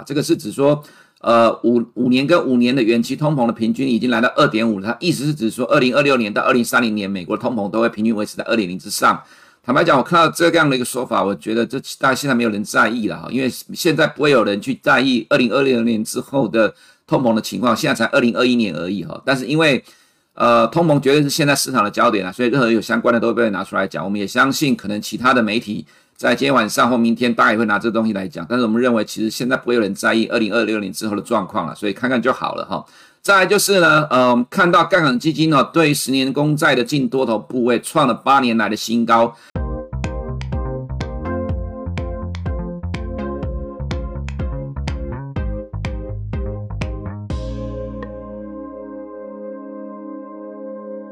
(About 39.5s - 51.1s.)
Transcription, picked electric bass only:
\new Staff \with { instrumentName = "Picked electric bass" } { \clef bass \time 4/4 \key bes \dorian \tempo 4 = 124 c,8 r16 c,8. c,8. c8 c,8. f,8 | f,8 r16 f,8. f,8. f8 f,8. des,8 | des,8 r16 des,8. des,8. des8 des,8. des8 | aes,,8 r16 aes,,8. aes,,8. aes,8 aes,,8. aes,8 |
bes,,1~ | bes,,1 | }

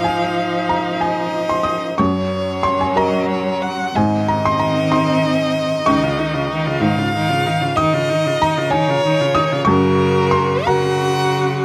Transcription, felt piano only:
<<
  \new Staff \with { instrumentName = "Felt piano" } { \time 6/8 \key des \major \tempo 4. = 62 aes''4 bes''8 aes''8. c'''16 ees'''8 | des'''4 c'''16 aes''16 bes''4. | aes''8 bes''16 c'''16 bes''8 c'''8 r4 | des'''2. |
ees'''4 bes''8 aes''4 ees'''8 | des'''4 c'''8 bes''4. | }
  \new Staff \with { instrumentName = "Felt piano" } { \clef bass \time 6/8 \key des \major aes,2. | ges,4. <ges' bes'>4. | aes,4. <ees' ees''>4. | des,4. aes,4.~ |
aes,2. | ges,4. <ges' bes'>4. | }
>>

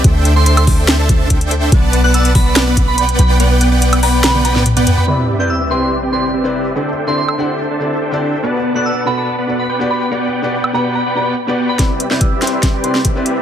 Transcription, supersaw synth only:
\new Staff \with { instrumentName = "Supersaw synth" } { \time 4/4 \key c \lydian \tempo 4 = 143 <d' a' c'' e'' g''>8. <d' a' c'' e'' g''>8. <d' a' c'' e'' g''>8. <d' a' c'' e'' a''>8. <d' a' c'' e'' g''>4 | <b b' d'' fis'' a''>8. <b b' d'' fis'' a''>8. <b b' d'' fis'' a''>8. <b b' d'' fis'' b''>8. <b b' d'' fis'' g''>4 | <b b' d'' fis'' g''>8. <b b' d'' fis'' g''>8. <b b' d'' fis'' g''>8. <b b' d'' fis'' g''>8. r16 <b b' d'' fis'' g''>8. | <c' g' b' d'' e''>8. <c' g' b' d'' e''>8. <c' g' b' d'' e''>8. <c' g' b' d'' g''>8. <c' g' b' d'' e''>4 |
<d' a' c'' e'' g''>8. <d' a' c'' e'' g''>8. <d' a' c'' e'' g''>8. <d' a' c'' e'' a''>8. <d' a' c'' e'' g''>4 | <b b' d'' fis'' a''>8. <b b' d'' fis'' a''>8. <b b' d'' fis'' a''>8. <b b' d'' fis'' b''>8. <b b' d'' fis'' g''>4 | <b b' d'' fis'' g''>8. <b b' d'' fis'' g''>8. <b b' d'' fis'' g''>8. <b b' d'' fis'' g''>8. r16 <b b' d'' fis'' g''>8. | <c' g' b' d'' e''>8. <c' g' b' d'' e''>8. <c' g' b' d'' e''>8. <c' g' b' d'' g''>8. <c' g' b' d'' e''>4 | }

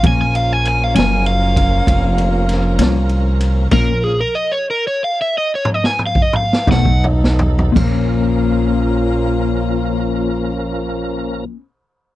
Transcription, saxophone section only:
\new Staff \with { instrumentName = "Saxophone section" } { \time 12/8 \key bes \minor \tempo 4. = 60 << { r1. | f'4 r2. r8 dis'4. | <bes des' f'>1. | } \\ { <bes des' f'>1.~ | <bes des' f'>4 r2. r8 <a b>4. | r1. | } >> }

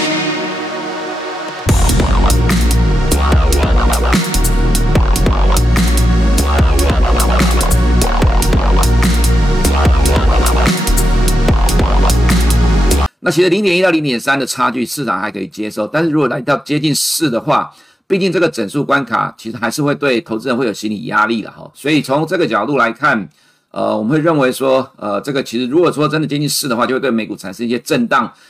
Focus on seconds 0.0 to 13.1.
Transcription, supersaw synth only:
\new Staff \with { instrumentName = "Supersaw synth" } { \time 4/4 \key ees \minor \tempo 4 = 147 << { ges'1 | r1 | r1 | des''1~ |
des''1 | bes'1~ | bes'1 | aes'1 | } \\ { <bes, ees ges ees'>1 | <ees ges bes ges'>1~ | <ees ges bes ges'>1~ | <ees ges bes ges'>1~ |
<ees ges bes ges'>1~ | <ees ges bes ges'>1~ | <ees ges bes ges'>1~ | <ees ges bes ges'>1 | } >> }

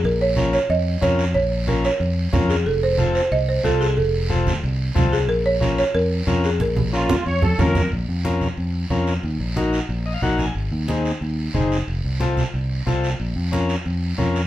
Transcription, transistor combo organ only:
\new Staff \with { instrumentName = "Transistor combo organ" } { \time 4/4 \key bes \minor \tempo 4 = 182 r4 <des' f' bes'>8 r4. <des' f' bes'>8 r8 | r4 <des' f' bes'>8 r4. <des' f' bes'>8 r8 | r4 <c' f' a'>8 r4. <c' f' a'>8 r8 | r4 <c' f' a'>8 r4. <c' f' a'>8 r8 |
r4 <des' f' bes'>8 r4. <des' f' bes'>8 r8 | r4 <des' f' bes'>8 r4. <des' f' bes'>8 r8 | r4 <des' f' bes'>8 r4. <des' f' bes'>8 r8 | r4 <ees' ges' bes'>8 r4 ees''16 f''16 <ees' ges' bes' ges''>8 aes''8 |
r4 <c' ees' aes'>8 r4. <c' ees' aes'>8 r8 | r4 <c' f' a'>8 r4. <c' f' a'>8 r8 | r4 <des' f' bes'>8 r4. <des' f' bes'>8 r8 | }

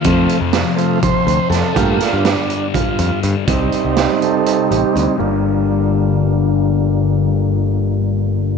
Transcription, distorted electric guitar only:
\new Staff \with { instrumentName = "Distorted electric guitar" } { \clef bass \time 7/8 \key g \minor \tempo 4 = 122 <f, c f>2.~ <f, c f>8 | <g, d g>2.~ <g, d g>8 | <c g c'>2.~ <c g c'>8 | <g, d g>2.~ <g, d g>8~ |
<g, d g>2.~ <g, d g>8 | }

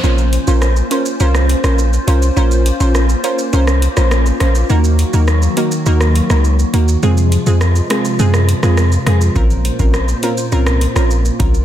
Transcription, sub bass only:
\new Staff \with { instrumentName = "Sub bass" } { \clef bass \time 4/4 \key bes \minor \tempo 4 = 103 bes,,8. bes,,8. r8 c,8. bes,,8. c,8 | bes,,8. bes,,8. r8 c,8. bes,,8. bes,,8 | ees,8. ees,8. r8 ees,8. des,8. ees,8 | f,8. f,8. r8 ges,8. f,8. f,8 |
bes,,8. bes,,8. r8 c,8. bes,,8. c,8 | }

